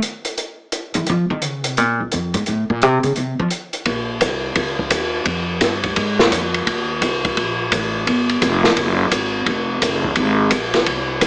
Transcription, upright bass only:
0.95 E3
1.09 F3
1.30 D#3
1.44 C#3
1.64 C3
1.78 A#2
2.00 C#2
2.13 F2
2.34 G#2
2.48 A2
2.70 A#2
2.83 C3
3.03 C#3
3.17 C3
3.39 F3
3.86 A#1
4.21 C2
4.56 C#2
4.91 D#2
5.25 F2
5.61 G2
5.97 G#2
6.31 F2
6.67 D#2
7.01 C2
7.37 A#1
7.72 A1
8.07 G1
8.42 F1
8.76 F#1
9.11 G#1
9.46 F1
9.82 F#1
10.17 G#1
10.51 A#1
10.87 C2
11.21 D#2

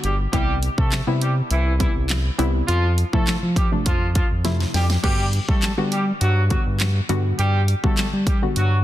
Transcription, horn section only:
0.04 G3 G4
0.33 G3 G4
0.78 A3 A4
1.21 G3 G4
1.50 E3 E4
1.80 E3 E4
2.68 F3 F4
3.13 A3 A4
3.57 G3 G4
3.86 F3 F4
4.15 F3 F4
4.74 G3 G4
5.03 G3 G4
5.49 A3 A4
5.92 G3 G4
6.21 F#3 F#4
6.51 F#3 F#4
7.39 G3 G4
7.84 A3 A4
8.27 G3 G4
8.57 F#3 F#4

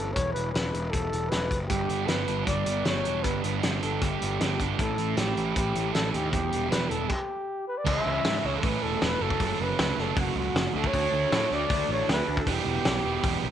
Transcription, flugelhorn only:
Already playing: A4
0.14 C#5
0.33 B4
0.52 B4
0.91 A4
1.29 B4
1.68 G4
2.07 B4
2.47 D5
2.85 C#5
3.23 B4
3.83 A4
4.03 G4
4.79 A4
5.18 G4
5.57 G4
5.94 A4
6.13 G4
6.32 G4
6.71 B4
6.89 A4
7.09 G4
7.68 B4
7.78 D5
7.88 E5
8.46 C#5
8.58 A4
8.65 B4
8.83 A4
9.03 B4
9.22 A4
9.62 B4
10.01 A4
10.19 F#4
10.37 F#4
10.76 A4
10.87 C#5
11.54 D5
11.92 C#5
12.12 B4
12.41 A4
12.49 G4

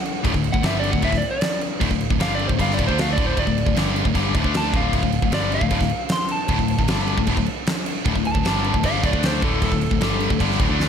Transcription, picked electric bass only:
0.25 D1
0.34 D1
0.54 D1
0.63 G1
0.93 D1
1.03 D1
1.13 D1
1.81 D1
1.91 D1
2.10 D1
2.20 G1
2.50 D1
2.59 G1
2.79 D1
2.89 D2
3.18 D1
3.37 D1
3.47 D1
3.66 D1
3.76 G1
4.05 D1
4.15 G1
4.35 D1
4.45 D2
4.73 D1
4.93 D1
5.03 D1
5.22 D1
5.32 G1
5.61 D1
5.71 D1
5.81 D1
6.49 D1
6.59 D1
6.79 D1
6.89 G1
7.18 D1
7.27 D1
7.37 D1
8.06 D1
8.16 D1
8.35 D1
8.45 G1
8.74 D1
8.84 G1
9.03 D1
9.13 D2
9.43 D1
9.62 D1
9.72 D1
9.91 D1
10.01 G1
10.31 D1
10.40 G1
10.60 D1
10.69 D2

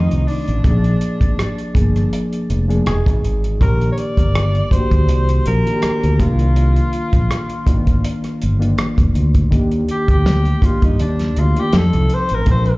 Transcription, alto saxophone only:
Already playing: D#4
0.28 D4
3.62 A#4
3.92 C#5
3.99 D5
4.72 C5
5.47 A#4
6.21 F4
9.91 G4
10.11 G4
10.65 F4
10.84 D#4
11.02 D4
11.40 F4
11.59 G4
11.77 A4
12.14 C5
12.34 A#4
12.51 C5

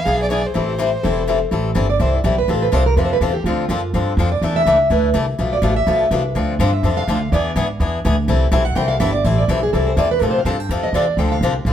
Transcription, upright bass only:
0.06 B1
0.55 A1
1.04 E1
1.51 A1
1.75 G1
2.00 C2
2.24 B1
2.48 A1
2.72 C2
2.96 F2
3.21 E2
3.44 D2
3.69 F#2
3.94 G2
4.17 F2
4.42 E2
4.65 C#2
4.90 D2
5.14 C2
5.39 B1
5.62 A1
5.87 B1
6.11 C2
6.35 D2
6.59 G2
6.83 F2
7.08 D2
7.32 E2
7.56 G#2
7.80 E2
8.05 D2
8.28 C2
8.52 B1
8.76 C2
9.00 G1
9.25 A1
9.48 B1
9.73 C2
9.97 E2
10.21 A2
10.45 G2
10.69 F2
10.93 E2
11.17 D2
11.41 C2
11.65 B1

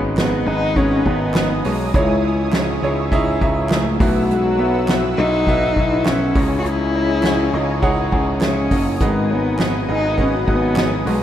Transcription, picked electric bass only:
Already playing: G#1
0.47 G#1
1.06 G#1
1.65 B1
1.94 C#2
2.82 C#2
3.42 C#2
4.01 B1
5.18 B1
5.77 B1
6.36 C#2
6.64 C#2
7.53 C#2
8.13 C#2
8.71 F#1
9.01 G#1
9.89 G#1
10.48 G#1
11.06 B1

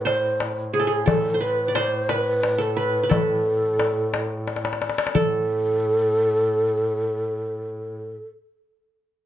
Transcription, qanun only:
Already playing: A4 B4
0.05 C5
0.74 G#4
0.80 A4
0.87 G#4
1.06 A4
1.34 C5
1.41 B4
1.68 D5
1.75 C5
2.09 B4
2.58 A4
2.77 B4
3.03 B4
3.09 A4
5.15 A4

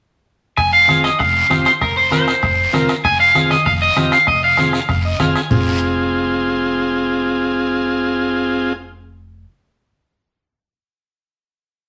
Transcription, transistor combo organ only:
0.88 C4 F4 G#4
1.50 C4 F4 G4
2.11 C4 F4 A#4
2.73 C4 F4 A#4
3.35 C4 F4 G#4
3.96 C4 F4 G4
4.58 C4 F4 G#4
5.05 D#5
5.19 C4 F4 G#4 F5
5.35 G#5
5.50 C4 F4 G#4

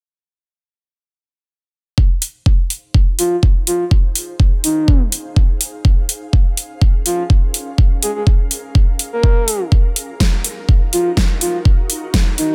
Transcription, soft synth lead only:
3.19 F4
3.67 F4
4.64 D#4
7.06 F4
8.03 G#4
8.16 G#4
9.13 A#4
10.93 F4
11.41 F4
12.38 D#4

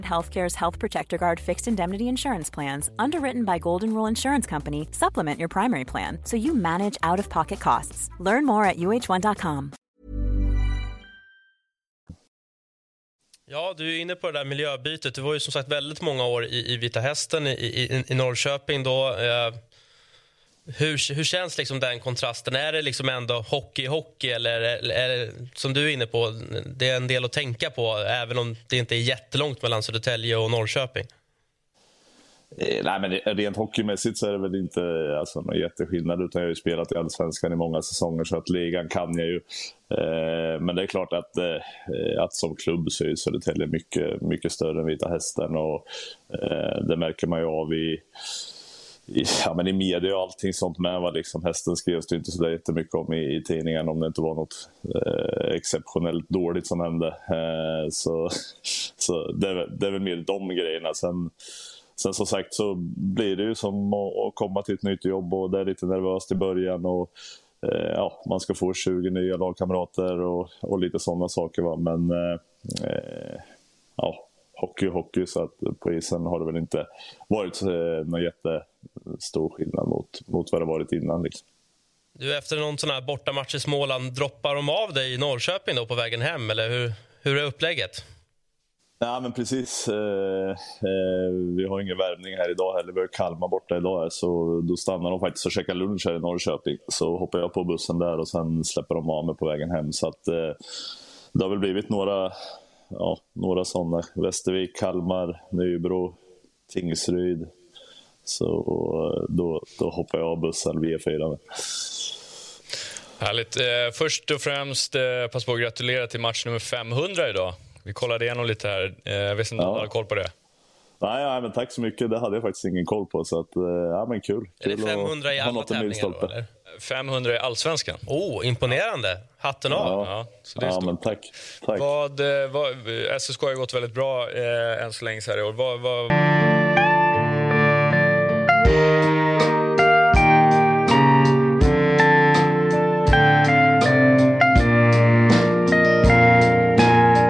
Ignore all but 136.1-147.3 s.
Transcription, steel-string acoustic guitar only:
Already playing: D3 F3 A3 E4 F4
136.40 A3
136.77 F4
137.14 A2
137.53 A3
137.90 F3
138.29 A3
138.65 D#3 G4
139.04 D#4
139.40 A#3
139.78 G4
140.15 A#2
140.51 D#4
140.87 A#3
141.24 G4
141.60 D3 F3 C4 D4 F4
141.98 C4
142.36 F3
142.73 D4
143.08 A2
143.45 C4
143.81 D3
144.19 C3
144.55 A#2 D4
144.93 G#3
145.29 F3
145.66 C4
145.84 D4
146.02 F2
146.39 G#3
146.77 F3
147.15 D4

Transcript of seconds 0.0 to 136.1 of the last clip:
Healthcare's Health Protector Guard fixed indemnity insurance plans, underwritten by Golden Rule Insurance Company, supplement your primary plan so you manage out of pocket costs. Learn more at uh1.com. Ja, du är inne på det där miljöbytet. Du var ju som sagt väldigt många år i, i Vita Hästen i, i, i Norrköping. Då. Eh, hur, hur känns liksom den kontrasten? Är det liksom ändå hockey-hockey eller eller som du är inne på, det är en del att tänka på även om det inte är jättelångt mellan Södertälje och Norrköping? Eh, nej, men rent hockeymässigt så är det väl inte alltså, någon jätteskillnad. Utan jag har ju spelat i Allsvenskan i många säsonger så att ligan kan jag ju. Eh, men det är klart att, eh, att som klubb så är Södertälje mycket, mycket större än Vita Hästen. Och, eh, det märker man ju av i, i, ja, men i media och allting sånt med. Va? Liksom, hästen skrevs det inte så där jättemycket om i, i tidningen om det inte var något eh, exceptionellt dåligt som hände. Eh, så så det, det är väl mer de grejerna. Sen, Sen som sagt så blir det ju som att komma till ett nytt jobb och det är lite nervöst i början. Och, eh, ja, man ska få 20 nya lagkamrater och, och lite sådana saker. Va? Men eh, eh ja, hockey och hockey, så att på isen har det väl inte varit eh, någon jättestor skillnad mot, mot vad det varit innan. Liksom. Du, efter någon sån här bortamatch i Småland, droppar de av dig i Norrköping då på vägen hem, eller hur, hur är upplägget? Ja, men precis. Eh, eh, vi har ingen värvning här idag heller. Vi har Kalmar borta idag, så då stannar de faktiskt och käkar lunch här i Norrköping. Så hoppar jag på bussen där och sen släpper de av mig på vägen hem. Så att, eh, det har väl blivit några, ja, några sådana. Västervik, Kalmar, Nybro, Tingsryd. Så eh, då, då hoppar jag av bussen via 4 Härligt. Eh, först och främst, eh, pass på att gratulera till match nummer 500 idag. Vi kollade igenom lite här. Eh, jag vet inte om du har koll på det? Nej, nej, men tack så mycket. Det hade jag faktiskt ingen koll på. Så att, eh, ja, men kul. Är det 500 i alla tävlingar då, eller? 500 i allsvenskan. Oh, imponerande. Hatten av. Ja, ja, så det är ja men tack. tack. Vad, eh, vad, SSK har gått väldigt bra eh, än så länge här i år. Vad, vad,